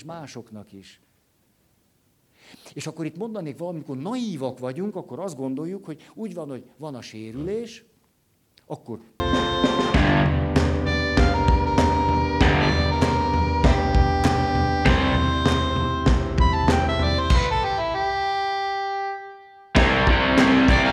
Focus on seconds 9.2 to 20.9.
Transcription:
Already playing: C4 F4 A4 C5
9.33 snare
9.64 snare
9.79 snare
9.94 G2 D3 G3 B3, kick, snare, floor tom
9.99 D4 G4
10.26 floor tom
10.56 snare, clap, floor tom
10.87 D5, floor tom
11.17 F5, kick, snare, floor tom
11.34 A#4
11.48 kick, floor tom
11.66 A#4
11.78 snare, clap, floor tom
12.09 floor tom
12.41 G2 D3 G3, kick, snare, floor tom
12.60 D5
12.72 floor tom
12.91 A#4
13.02 snare, clap, floor tom
13.34 floor tom
13.64 C4 E4 G4, kick, snare, floor tom
13.95 kick, floor tom
14.25 snare, clap, floor tom
14.55 floor tom
14.85 C3 G3 C4 E4 G4, kick, snare, floor tom
14.90 C5
15.15 floor tom
15.45 snare, clap, floor tom
15.76 floor tom
16.06 kick, snare, floor tom
16.38 B5, kick, floor tom
16.55 A5
16.68 snare, clap, floor tom
16.73 G5
16.89 E5
16.99 floor tom
17.03 D5
17.20 C5
17.30 kick, crash
17.36 B4
17.51 A4
17.65 G4
17.80 E4
17.95 G4
19.76 C3 G3 C4 E4, kick, snare, crash
19.80 G4
20.07 C3 G3 C4, kick
20.37 C3 G3 C4, snare, clap, crash
20.68 C3 G3 C4 D5, kick, clap
20.84 A#4 D5 F5

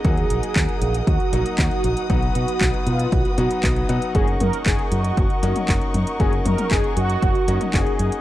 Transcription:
Already playing: A#4 D#5 F#5
0.04 D#2 F#3 A#3 D#4 F#4 G#4 D#6, kick, closed hi-hat
0.17 closed hi-hat
0.30 A#1, closed hi-hat
0.43 closed hi-hat
0.56 D#2, kick, clap, closed hi-hat
0.69 closed hi-hat
0.81 A#1, closed hi-hat
0.94 closed hi-hat
1.07 D#2 F#4, kick, closed hi-hat
1.20 closed hi-hat
1.33 A#1 F#3 A#3 D#4 F#4, closed hi-hat
1.46 closed hi-hat
1.58 D#2 F#4, kick, clap, closed hi-hat
1.71 closed hi-hat
1.84 A#1, closed hi-hat
1.97 closed hi-hat
2.10 B1 F#3 B3 D#4 F#4 B4 D#5, kick, closed hi-hat
2.22 closed hi-hat
2.35 B2, closed hi-hat
2.48 closed hi-hat
2.61 B1, kick, clap, closed hi-hat
2.74 closed hi-hat
2.87 B2 F4, closed hi-hat
2.99 closed hi-hat
3.12 B1 F#4, kick, closed hi-hat
3.25 closed hi-hat
3.38 B2 F#3 B3 D#4 F#4, closed hi-hat
3.51 closed hi-hat
3.63 B1, kick, clap, closed hi-hat
3.76 closed hi-hat
3.89 B2 F#3 B3 D#4 F#4, closed hi-hat
4.02 closed hi-hat
4.15 F#1 A#3 C#4 D#4 F#4 G#4 A#4 C#6, kick, closed hi-hat
4.28 closed hi-hat
4.40 F#2 A#4, closed hi-hat, high tom
4.53 closed hi-hat
4.66 F#1 G#4, kick, clap, closed hi-hat
4.79 closed hi-hat
4.92 F#2 F#4, closed hi-hat
5.04 closed hi-hat
5.17 F#1, kick, closed hi-hat
5.30 closed hi-hat
5.43 F#2 A#3 C#4 D#4 F#4, closed hi-hat
5.56 closed hi-hat, high tom
5.69 F#1, kick, clap, closed hi-hat
5.81 closed hi-hat
5.94 F#2, closed hi-hat, high tom
6.07 closed hi-hat
6.20 F#1 A#3 C#4 D#4 F#4 G#4, kick, closed hi-hat
6.33 closed hi-hat
6.46 F#2 A#4, closed hi-hat, high tom
6.58 closed hi-hat, high tom
6.71 F#1 G#4, kick, clap, closed hi-hat
6.84 closed hi-hat
6.97 F#2 F#4, closed hi-hat
7.10 closed hi-hat
7.22 F#1, kick, closed hi-hat
7.35 closed hi-hat
7.48 F#2 A#3 C#4 D#4 F#4, closed hi-hat
7.61 closed hi-hat, high tom
7.74 F#1 G#4, kick, clap, closed hi-hat
7.87 closed hi-hat
7.99 F#2, closed hi-hat
8.12 closed hi-hat

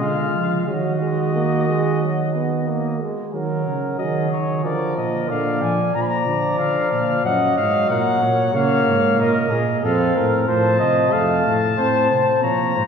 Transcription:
Already playing: G#3
0.02 D3 F4 F5
0.35 F3
0.68 D#3 F#3 F#4 D#5
1.02 G#3
1.36 A#3
1.69 G#3
2.02 F#3
2.35 B3
2.68 A#3
3.01 G#3
3.34 D#3 F#3 A#4
3.67 C#3
3.99 D#3 F#3 G#4 D#5
4.32 D#3 C#5
4.64 D3 F3 A#4 D5
4.97 A#2 D#5
5.30 A#2 D3 D5 F5
5.62 F3 G#5
5.94 A#2 F3 D5 A#5
6.01 B5
6.07 A#5
6.27 D3
6.59 D3 F5
6.91 A#2 F5
7.25 F#2 F#3 D#5 F#5
7.57 G#2 F5
7.90 A#2 A#4 F#5
8.22 A#2 C#5
8.54 C#3 A#3 C#5 F5
8.87 G#2
9.19 A#2 A#4 D#5
9.51 A#2 G#4
9.84 F2 C4 A4 F5
10.16 A2 A#4
10.48 A2 F3 C5 A5
10.79 C3 D#5
11.13 F2 A3 F5 A5
11.46 A2
11.78 A2 C4 C5
12.10 C3 C5
12.43 A#2 F3 C#5 A#5
12.76 G#2 C5

